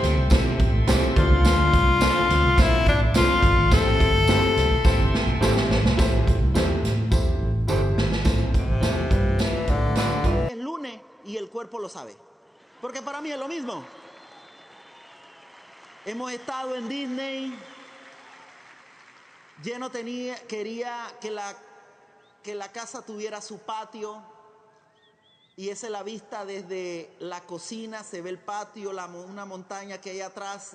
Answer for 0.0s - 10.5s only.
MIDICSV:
0, 0, Header, 1, 8, 480
1, 0, Start_track
1, 0, Key_signature, 0, "minor"
1, 0, Tempo, 567644
1, 1224, Time_signature, 4, 2, 24, 8
1, 8868, End_track
2, 0, Start_track
2, 0, Title_t, "Tonewheel organ"
2, 0, Program_c, 0, 16
2, 0, Note_on_c, 0, 69, 65
2, 0, Note_on_c, 0, 76, 65
2, 0, Note_on_c, 0, 79, 61
2, 0, Note_on_c, 0, 84, 70
2, 968, Note_off_c, 0, 79, 0
2, 969, Note_off_c, 0, 76, 0
2, 987, Note_on_c, 0, 77, 61
2, 989, Note_on_c, 0, 74, 59
2, 3121, Note_off_c, 0, 77, 0
2, 3122, Note_off_c, 0, 74, 0
2, 3130, Note_on_c, 0, 79, 65
2, 3135, Note_on_c, 0, 76, 55
2, 5026, Note_off_c, 0, 84, 0
2, 5028, Note_off_c, 0, 69, 0
2, 5034, Note_off_c, 0, 79, 0
2, 5036, Note_off_c, 0, 76, 0
2, 8868, End_track
3, 0, Start_track
3, 0, Title_t, "Upright piano"
3, 0, Program_c, 1, 0
3, 0, Note_on_c, 1, 60, 74
3, 0, Note_on_c, 1, 64, 74
3, 0, Note_on_c, 1, 67, 69
3, 0, Note_on_c, 1, 69, 72
3, 0, Note_on_c, 1, 72, 86
3, 94, Note_off_c, 1, 60, 0
3, 95, Note_off_c, 1, 64, 0
3, 96, Note_off_c, 1, 67, 0
3, 99, Note_off_c, 1, 69, 0
3, 100, Note_off_c, 1, 72, 0
3, 254, Note_on_c, 1, 60, 96
3, 259, Note_on_c, 1, 64, 85
3, 260, Note_on_c, 1, 67, 83
3, 263, Note_on_c, 1, 69, 79
3, 266, Note_on_c, 1, 72, 98
3, 568, Note_off_c, 1, 60, 0
3, 571, Note_off_c, 1, 64, 0
3, 571, Note_off_c, 1, 67, 0
3, 573, Note_off_c, 1, 69, 0
3, 574, Note_off_c, 1, 72, 0
3, 738, Note_on_c, 1, 60, 97
3, 739, Note_on_c, 1, 64, 84
3, 742, Note_on_c, 1, 67, 90
3, 746, Note_on_c, 1, 69, 91
3, 751, Note_on_c, 1, 72, 104
3, 958, Note_off_c, 1, 60, 0
3, 971, Note_on_c, 1, 60, 83
3, 975, Note_off_c, 1, 69, 0
3, 977, Note_off_c, 1, 72, 0
3, 980, Note_on_c, 1, 65, 79
3, 981, Note_off_c, 1, 64, 0
3, 982, Note_on_c, 1, 62, 78
3, 983, Note_off_c, 1, 67, 0
3, 985, Note_on_c, 1, 50, 71
3, 987, Note_on_c, 1, 69, 76
3, 990, Note_on_c, 1, 72, 92
3, 1553, Note_off_c, 1, 60, 0
3, 1558, Note_off_c, 1, 62, 0
3, 1558, Note_off_c, 1, 65, 0
3, 1561, Note_off_c, 1, 69, 0
3, 1563, Note_off_c, 1, 72, 0
3, 1670, Note_off_c, 1, 50, 0
3, 1697, Note_on_c, 1, 60, 92
3, 1700, Note_on_c, 1, 62, 90
3, 1703, Note_on_c, 1, 65, 93
3, 1709, Note_on_c, 1, 69, 88
3, 1714, Note_on_c, 1, 72, 109
3, 2009, Note_off_c, 1, 60, 0
3, 2010, Note_off_c, 1, 62, 0
3, 2012, Note_off_c, 1, 65, 0
3, 2015, Note_off_c, 1, 69, 0
3, 2018, Note_off_c, 1, 72, 0
3, 2185, Note_on_c, 1, 60, 78
3, 2186, Note_on_c, 1, 62, 69
3, 2192, Note_on_c, 1, 65, 72
3, 2195, Note_on_c, 1, 69, 67
3, 2200, Note_on_c, 1, 72, 86
3, 2492, Note_off_c, 1, 60, 0
3, 2493, Note_off_c, 1, 62, 0
3, 2496, Note_off_c, 1, 65, 0
3, 2497, Note_off_c, 1, 69, 0
3, 2500, Note_off_c, 1, 72, 0
3, 2661, Note_on_c, 1, 60, 77
3, 2664, Note_on_c, 1, 62, 71
3, 2664, Note_on_c, 1, 65, 75
3, 2667, Note_on_c, 1, 69, 76
3, 2673, Note_on_c, 1, 72, 85
3, 2970, Note_off_c, 1, 60, 0
3, 2971, Note_off_c, 1, 62, 0
3, 2972, Note_off_c, 1, 65, 0
3, 2973, Note_off_c, 1, 69, 0
3, 2976, Note_off_c, 1, 72, 0
3, 3144, Note_on_c, 1, 60, 102
3, 3149, Note_on_c, 1, 45, 64
3, 3150, Note_on_c, 1, 64, 91
3, 3150, Note_on_c, 1, 67, 91
3, 3154, Note_on_c, 1, 69, 85
3, 3158, Note_on_c, 1, 72, 111
3, 3451, Note_off_c, 1, 60, 0
3, 3454, Note_off_c, 1, 64, 0
3, 3454, Note_off_c, 1, 67, 0
3, 3456, Note_off_c, 1, 69, 0
3, 3458, Note_off_c, 1, 72, 0
3, 3625, Note_on_c, 1, 64, 75
3, 3626, Note_on_c, 1, 60, 79
3, 3632, Note_on_c, 1, 67, 73
3, 3632, Note_on_c, 1, 69, 77
3, 3637, Note_on_c, 1, 72, 83
3, 3830, Note_off_c, 1, 45, 0
3, 3931, Note_off_c, 1, 64, 0
3, 3932, Note_off_c, 1, 60, 0
3, 3935, Note_off_c, 1, 67, 0
3, 3935, Note_off_c, 1, 69, 0
3, 3937, Note_off_c, 1, 72, 0
3, 4095, Note_on_c, 1, 60, 94
3, 4100, Note_on_c, 1, 67, 76
3, 4101, Note_on_c, 1, 64, 82
3, 4104, Note_on_c, 1, 69, 82
3, 4105, Note_on_c, 1, 72, 104
3, 4406, Note_off_c, 1, 60, 0
3, 4409, Note_off_c, 1, 64, 0
3, 4409, Note_off_c, 1, 67, 0
3, 4411, Note_off_c, 1, 69, 0
3, 4411, Note_off_c, 1, 72, 0
3, 4573, Note_on_c, 1, 60, 91
3, 4578, Note_on_c, 1, 64, 91
3, 4581, Note_on_c, 1, 67, 83
3, 4586, Note_on_c, 1, 72, 105
3, 4587, Note_on_c, 1, 69, 82
3, 4885, Note_off_c, 1, 60, 0
3, 4887, Note_off_c, 1, 64, 0
3, 4889, Note_off_c, 1, 67, 0
3, 4892, Note_off_c, 1, 69, 0
3, 4892, Note_off_c, 1, 72, 0
3, 5050, Note_on_c, 1, 64, 110
3, 5060, Note_on_c, 1, 67, 99
3, 5063, Note_on_c, 1, 69, 101
3, 5064, Note_on_c, 1, 45, 76
3, 5067, Note_on_c, 1, 72, 115
3, 5364, Note_off_c, 1, 64, 0
3, 5369, Note_off_c, 1, 67, 0
3, 5370, Note_off_c, 1, 69, 0
3, 5372, Note_off_c, 1, 72, 0
3, 5533, Note_on_c, 1, 64, 92
3, 5541, Note_on_c, 1, 69, 81
3, 5545, Note_on_c, 1, 67, 83
3, 5547, Note_on_c, 1, 72, 95
3, 5748, Note_off_c, 1, 45, 0
3, 5845, Note_off_c, 1, 64, 0
3, 5849, Note_off_c, 1, 69, 0
3, 5851, Note_off_c, 1, 67, 0
3, 5852, Note_off_c, 1, 72, 0
3, 6011, Note_on_c, 1, 64, 84
3, 6017, Note_on_c, 1, 67, 79
3, 6021, Note_on_c, 1, 69, 74
3, 6023, Note_on_c, 1, 72, 95
3, 6325, Note_off_c, 1, 64, 0
3, 6328, Note_off_c, 1, 67, 0
3, 6330, Note_off_c, 1, 69, 0
3, 6331, Note_off_c, 1, 72, 0
3, 6491, Note_on_c, 1, 64, 88
3, 6495, Note_on_c, 1, 67, 81
3, 6497, Note_on_c, 1, 69, 82
3, 6505, Note_on_c, 1, 72, 95
3, 6805, Note_off_c, 1, 64, 0
3, 6808, Note_off_c, 1, 67, 0
3, 6809, Note_off_c, 1, 69, 0
3, 6812, Note_off_c, 1, 72, 0
3, 6971, Note_on_c, 1, 60, 80
3, 6973, Note_on_c, 1, 64, 73
3, 6977, Note_on_c, 1, 45, 66
3, 6980, Note_on_c, 1, 69, 74
3, 6981, Note_on_c, 1, 72, 85
3, 7286, Note_off_c, 1, 60, 0
3, 7287, Note_off_c, 1, 64, 0
3, 7291, Note_off_c, 1, 69, 0
3, 7291, Note_off_c, 1, 72, 0
3, 7445, Note_on_c, 1, 60, 63
3, 7451, Note_on_c, 1, 64, 59
3, 7456, Note_on_c, 1, 69, 56
3, 7464, Note_on_c, 1, 72, 72
3, 7668, Note_off_c, 1, 45, 0
3, 7693, Note_on_c, 1, 62, 70
3, 7695, Note_off_c, 1, 60, 0
3, 7698, Note_off_c, 1, 64, 0
3, 7699, Note_on_c, 1, 65, 64
3, 7700, Note_off_c, 1, 69, 0
3, 7704, Note_off_c, 1, 72, 0
3, 7706, Note_on_c, 1, 43, 55
3, 7706, Note_on_c, 1, 67, 62
3, 7709, Note_on_c, 1, 71, 74
3, 8277, Note_off_c, 1, 62, 0
3, 8280, Note_off_c, 1, 65, 0
3, 8283, Note_off_c, 1, 67, 0
3, 8285, Note_off_c, 1, 71, 0
3, 8394, Note_off_c, 1, 43, 0
3, 8407, Note_on_c, 1, 62, 71
3, 8410, Note_on_c, 1, 65, 64
3, 8412, Note_on_c, 1, 67, 61
3, 8418, Note_on_c, 1, 71, 72
3, 8728, Note_off_c, 1, 62, 0
3, 8729, Note_off_c, 1, 65, 0
3, 8730, Note_off_c, 1, 67, 0
3, 8733, Note_off_c, 1, 71, 0
3, 8868, End_track
4, 0, Start_track
4, 0, Title_t, "Clean electric guitar"
4, 0, Program_c, 2, 27
4, 740, Note_on_c, 2, 60, 94
4, 747, Note_on_c, 2, 67, 96
4, 752, Note_on_c, 2, 69, 98
4, 837, Note_off_c, 2, 60, 0
4, 840, Note_off_c, 2, 67, 0
4, 843, Note_off_c, 2, 69, 0
4, 1698, Note_on_c, 2, 60, 78
4, 1706, Note_on_c, 2, 65, 89
4, 1712, Note_on_c, 2, 69, 87
4, 1795, Note_off_c, 2, 60, 0
4, 1799, Note_off_c, 2, 65, 0
4, 1802, Note_off_c, 2, 69, 0
4, 2664, Note_on_c, 2, 60, 90
4, 2668, Note_on_c, 2, 65, 96
4, 2674, Note_on_c, 2, 69, 99
4, 2757, Note_off_c, 2, 60, 0
4, 2759, Note_off_c, 2, 65, 0
4, 2762, Note_off_c, 2, 69, 0
4, 3619, Note_on_c, 2, 60, 70
4, 3626, Note_on_c, 2, 67, 81
4, 3629, Note_on_c, 2, 69, 87
4, 3714, Note_off_c, 2, 60, 0
4, 3718, Note_off_c, 2, 67, 0
4, 3719, Note_off_c, 2, 69, 0
4, 4573, Note_on_c, 2, 60, 83
4, 4579, Note_on_c, 2, 67, 94
4, 4588, Note_on_c, 2, 69, 102
4, 4670, Note_off_c, 2, 60, 0
4, 4673, Note_off_c, 2, 67, 0
4, 4678, Note_off_c, 2, 69, 0
4, 5535, Note_on_c, 2, 60, 72
4, 5544, Note_on_c, 2, 67, 82
4, 5549, Note_on_c, 2, 69, 82
4, 5632, Note_off_c, 2, 60, 0
4, 5636, Note_off_c, 2, 67, 0
4, 5638, Note_off_c, 2, 69, 0
4, 6501, Note_on_c, 2, 60, 78
4, 6507, Note_on_c, 2, 67, 89
4, 6511, Note_on_c, 2, 69, 94
4, 6595, Note_off_c, 2, 60, 0
4, 6598, Note_off_c, 2, 67, 0
4, 6601, Note_off_c, 2, 69, 0
4, 7450, Note_on_c, 2, 60, 69
4, 7463, Note_on_c, 2, 64, 59
4, 7468, Note_on_c, 2, 69, 64
4, 7551, Note_off_c, 2, 60, 0
4, 7558, Note_off_c, 2, 64, 0
4, 7560, Note_off_c, 2, 69, 0
4, 8419, Note_on_c, 2, 62, 72
4, 8426, Note_on_c, 2, 65, 77
4, 8432, Note_on_c, 2, 71, 83
4, 8518, Note_off_c, 2, 62, 0
4, 8522, Note_off_c, 2, 65, 0
4, 8525, Note_off_c, 2, 71, 0
4, 8655, Note_on_c, 2, 62, 54
4, 8667, Note_on_c, 2, 65, 62
4, 8670, Note_on_c, 2, 71, 64
4, 8736, Note_off_c, 2, 62, 0
4, 8742, Note_off_c, 2, 65, 0
4, 8743, Note_off_c, 2, 71, 0
4, 8868, End_track
5, 0, Start_track
5, 0, Title_t, "Tenor saxophone"
5, 0, Program_c, 3, 66
5, 0, Note_on_c, 3, 60, 82
5, 270, Note_off_c, 3, 60, 0
5, 1008, Note_on_c, 3, 65, 100
5, 2207, Note_on_c, 3, 64, 105
5, 2220, Note_off_c, 3, 65, 0
5, 2434, Note_off_c, 3, 64, 0
5, 2441, Note_on_c, 3, 62, 95
5, 2545, Note_off_c, 3, 62, 0
5, 2683, Note_on_c, 3, 65, 92
5, 3119, Note_off_c, 3, 65, 0
5, 3161, Note_on_c, 3, 69, 106
5, 4555, Note_off_c, 3, 69, 0
5, 7255, Note_on_c, 3, 48, 78
5, 7958, Note_on_c, 3, 52, 92
5, 7971, Note_off_c, 3, 48, 0
5, 8202, Note_on_c, 3, 50, 83
5, 8214, Note_off_c, 3, 52, 0
5, 8428, Note_off_c, 3, 50, 0
5, 8434, Note_on_c, 3, 50, 83
5, 8684, Note_on_c, 3, 52, 87
5, 8697, Note_off_c, 3, 50, 0
5, 8868, Note_off_c, 3, 52, 0
5, 8868, End_track
6, 0, Start_track
6, 0, Title_t, "Fingered electric bass"
6, 0, Program_c, 4, 33
6, 24, Note_on_c, 4, 38, 90
6, 127, Note_off_c, 4, 38, 0
6, 141, Note_on_c, 4, 36, 88
6, 245, Note_off_c, 4, 36, 0
6, 261, Note_on_c, 4, 35, 96
6, 466, Note_off_c, 4, 35, 0
6, 504, Note_on_c, 4, 33, 96
6, 708, Note_off_c, 4, 33, 0
6, 736, Note_on_c, 4, 36, 102
6, 842, Note_off_c, 4, 36, 0
6, 983, Note_on_c, 4, 38, 97
6, 1085, Note_off_c, 4, 38, 0
6, 1101, Note_on_c, 4, 37, 94
6, 1204, Note_off_c, 4, 37, 0
6, 1225, Note_on_c, 4, 38, 115
6, 1428, Note_off_c, 4, 38, 0
6, 1466, Note_on_c, 4, 36, 100
6, 1770, Note_off_c, 4, 36, 0
6, 1942, Note_on_c, 4, 38, 92
6, 2044, Note_off_c, 4, 38, 0
6, 2058, Note_on_c, 4, 36, 82
6, 2162, Note_off_c, 4, 36, 0
6, 2181, Note_on_c, 4, 35, 91
6, 2385, Note_off_c, 4, 35, 0
6, 2423, Note_on_c, 4, 33, 90
6, 2627, Note_off_c, 4, 33, 0
6, 2657, Note_on_c, 4, 36, 95
6, 2761, Note_off_c, 4, 36, 0
6, 2896, Note_on_c, 4, 31, 96
6, 3000, Note_off_c, 4, 31, 0
6, 3013, Note_on_c, 4, 32, 107
6, 3118, Note_off_c, 4, 32, 0
6, 3141, Note_on_c, 4, 33, 100
6, 3344, Note_off_c, 4, 33, 0
6, 3383, Note_on_c, 4, 31, 100
6, 3687, Note_off_c, 4, 31, 0
6, 3860, Note_on_c, 4, 36, 85
6, 3962, Note_off_c, 4, 36, 0
6, 3969, Note_on_c, 4, 35, 83
6, 4076, Note_off_c, 4, 35, 0
6, 4099, Note_on_c, 4, 33, 100
6, 4201, Note_off_c, 4, 33, 0
6, 4208, Note_on_c, 4, 31, 77
6, 4315, Note_off_c, 4, 31, 0
6, 4454, Note_on_c, 4, 35, 84
6, 4558, Note_off_c, 4, 35, 0
6, 4572, Note_on_c, 4, 33, 101
6, 4677, Note_off_c, 4, 33, 0
6, 4812, Note_on_c, 4, 33, 88
6, 4917, Note_off_c, 4, 33, 0
6, 4932, Note_on_c, 4, 36, 90
6, 5037, Note_off_c, 4, 36, 0
6, 5062, Note_on_c, 4, 33, 102
6, 5367, Note_off_c, 4, 33, 0
6, 5412, Note_on_c, 4, 36, 84
6, 5517, Note_off_c, 4, 36, 0
6, 5538, Note_on_c, 4, 40, 89
6, 5742, Note_off_c, 4, 40, 0
6, 5770, Note_on_c, 4, 45, 91
6, 5978, Note_off_c, 4, 45, 0
6, 6018, Note_on_c, 4, 40, 87
6, 6223, Note_off_c, 4, 40, 0
6, 6254, Note_on_c, 4, 33, 83
6, 6461, Note_off_c, 4, 33, 0
6, 6496, Note_on_c, 4, 31, 90
6, 6702, Note_off_c, 4, 31, 0
6, 6734, Note_on_c, 4, 32, 75
6, 6942, Note_off_c, 4, 32, 0
6, 6975, Note_on_c, 4, 33, 84
6, 7182, Note_off_c, 4, 33, 0
6, 7339, Note_on_c, 4, 33, 80
6, 7443, Note_off_c, 4, 33, 0
6, 7452, Note_on_c, 4, 40, 81
6, 7661, Note_off_c, 4, 40, 0
6, 7702, Note_on_c, 4, 43, 80
6, 7908, Note_off_c, 4, 43, 0
6, 8183, Note_on_c, 4, 45, 84
6, 8491, Note_off_c, 4, 45, 0
6, 8660, Note_on_c, 4, 43, 74
6, 8766, Note_off_c, 4, 43, 0
6, 8785, Note_on_c, 4, 35, 79
6, 8868, Note_off_c, 4, 35, 0
6, 8868, End_track
7, 0, Start_track
7, 0, Title_t, "Muted fingered electric bass strokes"
7, 8058, Note_on_c, 9, 29, 36
7, 8143, Note_off_c, 9, 29, 0
7, 8868, End_track
8, 0, Start_track
8, 0, Title_t, "Drums"
8, 30, Note_on_c, 9, 42, 75
8, 32, Note_on_c, 9, 38, 38
8, 114, Note_off_c, 9, 42, 0
8, 117, Note_off_c, 9, 38, 0
8, 253, Note_on_c, 9, 54, 73
8, 263, Note_on_c, 9, 36, 99
8, 268, Note_on_c, 9, 42, 93
8, 274, Note_on_c, 9, 38, 106
8, 338, Note_off_c, 9, 54, 0
8, 347, Note_off_c, 9, 36, 0
8, 353, Note_off_c, 9, 42, 0
8, 359, Note_off_c, 9, 38, 0
8, 503, Note_on_c, 9, 42, 65
8, 505, Note_on_c, 9, 36, 90
8, 587, Note_off_c, 9, 42, 0
8, 589, Note_off_c, 9, 36, 0
8, 739, Note_on_c, 9, 42, 94
8, 748, Note_on_c, 9, 54, 92
8, 752, Note_on_c, 9, 38, 119
8, 823, Note_off_c, 9, 42, 0
8, 832, Note_off_c, 9, 54, 0
8, 837, Note_off_c, 9, 38, 0
8, 982, Note_on_c, 9, 42, 74
8, 984, Note_on_c, 9, 36, 107
8, 1067, Note_off_c, 9, 42, 0
8, 1069, Note_off_c, 9, 36, 0
8, 1223, Note_on_c, 9, 54, 88
8, 1228, Note_on_c, 9, 42, 85
8, 1232, Note_on_c, 9, 38, 105
8, 1307, Note_off_c, 9, 54, 0
8, 1312, Note_off_c, 9, 42, 0
8, 1316, Note_off_c, 9, 38, 0
8, 1467, Note_on_c, 9, 36, 98
8, 1467, Note_on_c, 9, 42, 68
8, 1552, Note_off_c, 9, 36, 0
8, 1552, Note_off_c, 9, 42, 0
8, 1698, Note_on_c, 9, 54, 101
8, 1706, Note_on_c, 9, 38, 118
8, 1706, Note_on_c, 9, 42, 79
8, 1783, Note_off_c, 9, 54, 0
8, 1790, Note_off_c, 9, 38, 0
8, 1791, Note_off_c, 9, 42, 0
8, 1947, Note_on_c, 9, 42, 76
8, 1950, Note_on_c, 9, 38, 35
8, 2032, Note_off_c, 9, 42, 0
8, 2034, Note_off_c, 9, 38, 0
8, 2180, Note_on_c, 9, 36, 101
8, 2183, Note_on_c, 9, 54, 81
8, 2185, Note_on_c, 9, 42, 95
8, 2191, Note_on_c, 9, 38, 111
8, 2264, Note_off_c, 9, 36, 0
8, 2268, Note_off_c, 9, 54, 0
8, 2270, Note_off_c, 9, 42, 0
8, 2275, Note_off_c, 9, 38, 0
8, 2422, Note_on_c, 9, 36, 89
8, 2423, Note_on_c, 9, 42, 59
8, 2507, Note_off_c, 9, 36, 0
8, 2507, Note_off_c, 9, 42, 0
8, 2656, Note_on_c, 9, 42, 96
8, 2665, Note_on_c, 9, 54, 95
8, 2669, Note_on_c, 9, 38, 121
8, 2740, Note_off_c, 9, 42, 0
8, 2749, Note_off_c, 9, 54, 0
8, 2754, Note_off_c, 9, 38, 0
8, 2897, Note_on_c, 9, 36, 94
8, 2900, Note_on_c, 9, 42, 80
8, 2981, Note_off_c, 9, 36, 0
8, 2985, Note_off_c, 9, 42, 0
8, 3141, Note_on_c, 9, 54, 84
8, 3142, Note_on_c, 9, 36, 114
8, 3145, Note_on_c, 9, 42, 87
8, 3149, Note_on_c, 9, 38, 102
8, 3226, Note_off_c, 9, 54, 0
8, 3227, Note_off_c, 9, 36, 0
8, 3230, Note_off_c, 9, 42, 0
8, 3234, Note_off_c, 9, 38, 0
8, 3386, Note_on_c, 9, 36, 98
8, 3390, Note_on_c, 9, 42, 67
8, 3470, Note_off_c, 9, 36, 0
8, 3475, Note_off_c, 9, 42, 0
8, 3615, Note_on_c, 9, 54, 88
8, 3627, Note_on_c, 9, 38, 116
8, 3628, Note_on_c, 9, 42, 81
8, 3699, Note_off_c, 9, 54, 0
8, 3712, Note_off_c, 9, 38, 0
8, 3712, Note_off_c, 9, 42, 0
8, 3867, Note_on_c, 9, 42, 75
8, 3869, Note_on_c, 9, 38, 38
8, 3952, Note_off_c, 9, 42, 0
8, 3954, Note_off_c, 9, 38, 0
8, 4097, Note_on_c, 9, 54, 77
8, 4099, Note_on_c, 9, 36, 106
8, 4111, Note_on_c, 9, 38, 62
8, 4181, Note_off_c, 9, 54, 0
8, 4184, Note_off_c, 9, 36, 0
8, 4196, Note_off_c, 9, 38, 0
8, 4350, Note_on_c, 9, 38, 75
8, 4435, Note_off_c, 9, 38, 0
8, 4587, Note_on_c, 9, 54, 85
8, 4588, Note_on_c, 9, 38, 82
8, 4672, Note_off_c, 9, 54, 0
8, 4673, Note_off_c, 9, 38, 0
8, 4709, Note_on_c, 9, 38, 80
8, 4794, Note_off_c, 9, 38, 0
8, 4830, Note_on_c, 9, 38, 99
8, 4914, Note_off_c, 9, 38, 0
8, 4953, Note_on_c, 9, 38, 99
8, 5037, Note_off_c, 9, 38, 0
8, 5063, Note_on_c, 9, 54, 82
8, 5064, Note_on_c, 9, 36, 116
8, 5067, Note_on_c, 9, 42, 80
8, 5071, Note_on_c, 9, 38, 100
8, 5147, Note_off_c, 9, 54, 0
8, 5148, Note_off_c, 9, 36, 0
8, 5152, Note_off_c, 9, 42, 0
8, 5156, Note_off_c, 9, 38, 0
8, 5306, Note_on_c, 9, 36, 91
8, 5311, Note_on_c, 9, 42, 60
8, 5391, Note_off_c, 9, 36, 0
8, 5395, Note_off_c, 9, 42, 0
8, 5541, Note_on_c, 9, 54, 91
8, 5550, Note_on_c, 9, 38, 99
8, 5551, Note_on_c, 9, 42, 76
8, 5626, Note_off_c, 9, 54, 0
8, 5635, Note_off_c, 9, 38, 0
8, 5635, Note_off_c, 9, 42, 0
8, 5790, Note_on_c, 9, 42, 66
8, 5792, Note_on_c, 9, 38, 38
8, 5875, Note_off_c, 9, 42, 0
8, 5877, Note_off_c, 9, 38, 0
8, 6017, Note_on_c, 9, 54, 73
8, 6018, Note_on_c, 9, 36, 96
8, 6102, Note_off_c, 9, 54, 0
8, 6103, Note_off_c, 9, 36, 0
8, 6497, Note_on_c, 9, 54, 82
8, 6581, Note_off_c, 9, 54, 0
8, 6748, Note_on_c, 9, 38, 87
8, 6833, Note_off_c, 9, 38, 0
8, 6868, Note_on_c, 9, 38, 85
8, 6953, Note_off_c, 9, 38, 0
8, 6974, Note_on_c, 9, 54, 74
8, 6979, Note_on_c, 9, 42, 71
8, 6980, Note_on_c, 9, 36, 97
8, 6983, Note_on_c, 9, 38, 83
8, 7059, Note_off_c, 9, 54, 0
8, 7063, Note_off_c, 9, 42, 0
8, 7064, Note_off_c, 9, 36, 0
8, 7067, Note_off_c, 9, 38, 0
8, 7225, Note_on_c, 9, 36, 83
8, 7227, Note_on_c, 9, 42, 56
8, 7309, Note_off_c, 9, 36, 0
8, 7311, Note_off_c, 9, 42, 0
8, 7464, Note_on_c, 9, 54, 78
8, 7466, Note_on_c, 9, 38, 98
8, 7466, Note_on_c, 9, 42, 66
8, 7548, Note_off_c, 9, 54, 0
8, 7551, Note_off_c, 9, 38, 0
8, 7551, Note_off_c, 9, 42, 0
8, 7702, Note_on_c, 9, 36, 93
8, 7707, Note_on_c, 9, 42, 64
8, 7787, Note_off_c, 9, 36, 0
8, 7792, Note_off_c, 9, 42, 0
8, 7939, Note_on_c, 9, 54, 69
8, 7945, Note_on_c, 9, 42, 78
8, 7951, Note_on_c, 9, 38, 98
8, 8024, Note_off_c, 9, 54, 0
8, 8030, Note_off_c, 9, 42, 0
8, 8036, Note_off_c, 9, 38, 0
8, 8181, Note_on_c, 9, 42, 52
8, 8183, Note_on_c, 9, 36, 72
8, 8266, Note_off_c, 9, 42, 0
8, 8268, Note_off_c, 9, 36, 0
8, 8418, Note_on_c, 9, 42, 81
8, 8431, Note_on_c, 9, 38, 98
8, 8432, Note_on_c, 9, 54, 76
8, 8503, Note_off_c, 9, 42, 0
8, 8516, Note_off_c, 9, 38, 0
8, 8516, Note_off_c, 9, 54, 0
8, 8660, Note_on_c, 9, 36, 70
8, 8661, Note_on_c, 9, 42, 65
8, 8744, Note_off_c, 9, 36, 0
8, 8745, Note_off_c, 9, 42, 0
8, 8868, End_track
0, 0, End_of_file